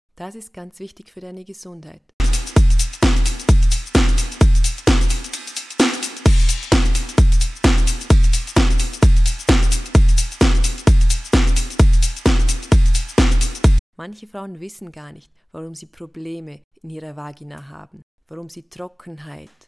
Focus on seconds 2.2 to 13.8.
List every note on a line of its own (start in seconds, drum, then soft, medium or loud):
2.24 closed hi-hat medium
2.24 shaker soft
2.33 open hi-hat loud
2.33 shaker medium
2.47 closed hi-hat soft
2.47 shaker soft
2.56 kick loud
2.56 closed hi-hat medium
2.56 ride medium
2.56 shaker medium
2.70 closed hi-hat medium
2.70 shaker soft
2.79 open hi-hat loud
2.79 shaker loud
2.93 closed hi-hat soft
2.93 shaker soft
3.02 kick loud
3.02 snare loud
3.02 closed hi-hat medium
3.02 ride medium
3.02 shaker medium
3.16 closed hi-hat medium
3.16 shaker soft
3.26 open hi-hat loud
3.26 shaker medium
3.40 closed hi-hat soft
3.40 shaker soft
3.49 kick loud
3.49 closed hi-hat medium
3.49 ride medium
3.49 shaker medium
3.62 closed hi-hat medium
3.62 shaker soft
3.71 open hi-hat loud
3.71 shaker medium
3.86 shaker soft
3.95 kick loud
3.95 snare loud
3.95 closed hi-hat medium
3.95 ride medium
3.95 shaker medium
4.08 closed hi-hat medium
4.08 shaker soft
4.18 open hi-hat loud
4.18 shaker medium
4.32 closed hi-hat soft
4.32 shaker soft
4.41 kick loud
4.41 closed hi-hat medium
4.41 ride medium
4.41 shaker medium
4.55 closed hi-hat medium
4.55 shaker soft
4.64 open hi-hat loud
4.64 shaker medium
4.78 closed hi-hat soft
4.78 shaker soft
4.87 kick loud
4.87 snare loud
4.87 closed hi-hat medium
4.87 ride medium
4.87 shaker medium
5.01 closed hi-hat medium
5.01 shaker soft
5.09 open hi-hat loud
5.09 shaker medium
5.24 closed hi-hat soft
5.24 shaker soft
5.33 closed hi-hat medium
5.33 ride medium
5.33 shaker medium
5.47 closed hi-hat medium
5.47 shaker soft
5.56 open hi-hat loud
5.56 shaker medium
5.70 closed hi-hat soft
5.70 shaker soft
5.79 snare loud
5.79 closed hi-hat medium
5.79 ride medium
5.79 shaker medium
5.93 closed hi-hat medium
5.93 shaker soft
6.03 open hi-hat loud
6.03 shaker medium
6.17 closed hi-hat soft
6.17 shaker soft
6.26 kick loud
6.26 closed hi-hat medium
6.26 crash medium
6.26 ride medium
6.26 shaker soft
6.40 closed hi-hat medium
6.40 shaker soft
6.49 open hi-hat loud
6.49 shaker medium
6.63 closed hi-hat soft
6.63 shaker soft
6.72 kick loud
6.72 snare loud
6.72 closed hi-hat medium
6.72 ride medium
6.72 shaker soft
6.85 closed hi-hat medium
6.85 shaker soft
6.95 open hi-hat loud
6.95 shaker medium
7.09 closed hi-hat soft
7.09 shaker soft
7.18 kick loud
7.18 closed hi-hat medium
7.18 ride medium
7.18 shaker medium
7.32 closed hi-hat medium
7.32 shaker soft
7.41 open hi-hat loud
7.41 shaker medium
7.56 shaker soft
7.64 kick loud
7.64 snare loud
7.64 closed hi-hat medium
7.64 ride medium
7.64 shaker medium
7.78 closed hi-hat medium
7.78 shaker soft
7.87 open hi-hat loud
7.87 shaker medium
8.00 closed hi-hat soft
8.00 shaker soft
8.10 kick loud
8.10 closed hi-hat medium
8.10 ride medium
8.10 shaker medium
8.23 closed hi-hat medium
8.23 shaker soft
8.33 open hi-hat loud
8.33 shaker medium
8.47 closed hi-hat soft
8.47 shaker soft
8.56 kick loud
8.56 snare loud
8.56 closed hi-hat medium
8.56 ride medium
8.56 shaker soft
8.70 closed hi-hat medium
8.70 shaker soft
8.79 open hi-hat loud
8.79 shaker loud
8.93 closed hi-hat soft
8.93 shaker soft
9.02 kick loud
9.02 closed hi-hat medium
9.02 ride medium
9.02 shaker medium
9.17 closed hi-hat medium
9.17 shaker soft
9.26 open hi-hat loud
9.26 shaker loud
9.40 shaker soft
9.48 kick loud
9.48 snare loud
9.48 closed hi-hat medium
9.48 ride medium
9.48 shaker medium
9.63 closed hi-hat medium
9.63 shaker soft
9.72 open hi-hat loud
9.72 shaker loud
9.85 closed hi-hat soft
9.85 shaker soft
9.95 kick loud
9.95 closed hi-hat medium
9.95 ride medium
9.95 shaker medium
10.09 closed hi-hat medium
10.09 shaker soft
10.18 open hi-hat loud
10.18 shaker loud
10.32 closed hi-hat soft
10.32 shaker soft
10.41 kick loud
10.41 snare loud
10.41 closed hi-hat medium
10.41 ride medium
10.41 shaker medium
10.55 closed hi-hat medium
10.55 shaker soft
10.64 open hi-hat loud
10.64 shaker loud
10.78 closed hi-hat soft
10.78 shaker soft
10.87 kick loud
10.87 closed hi-hat medium
10.87 ride medium
10.87 shaker medium
11.01 closed hi-hat medium
11.01 shaker soft
11.10 open hi-hat loud
11.10 shaker loud
11.25 shaker soft
11.33 kick loud
11.33 snare loud
11.33 closed hi-hat medium
11.33 ride medium
11.33 shaker medium
11.47 closed hi-hat medium
11.47 shaker soft
11.56 open hi-hat loud
11.56 shaker medium
11.70 closed hi-hat soft
11.70 shaker soft
11.79 kick loud
11.79 closed hi-hat medium
11.79 ride medium
11.79 shaker medium
11.93 closed hi-hat medium
11.93 shaker soft
12.03 open hi-hat loud
12.03 shaker medium
12.17 closed hi-hat soft
12.17 shaker soft
12.26 kick loud
12.26 snare loud
12.26 closed hi-hat medium
12.26 ride medium
12.26 shaker medium
12.40 closed hi-hat soft
12.40 shaker soft
12.49 open hi-hat loud
12.49 shaker loud
12.63 closed hi-hat soft
12.63 shaker soft
12.72 kick loud
12.72 closed hi-hat medium
12.72 ride medium
12.72 shaker medium
12.86 closed hi-hat medium
12.86 shaker soft
12.95 open hi-hat loud
12.95 shaker loud
13.09 shaker soft
13.18 kick loud
13.18 snare loud
13.18 closed hi-hat medium
13.18 ride medium
13.18 shaker medium
13.31 closed hi-hat medium
13.31 shaker soft
13.41 open hi-hat loud
13.41 shaker medium
13.55 closed hi-hat soft
13.55 shaker soft
13.64 kick loud
13.64 closed hi-hat medium
13.64 ride medium
13.64 shaker medium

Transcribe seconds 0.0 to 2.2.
Das ist ganz wichtig für deine Gesundheit.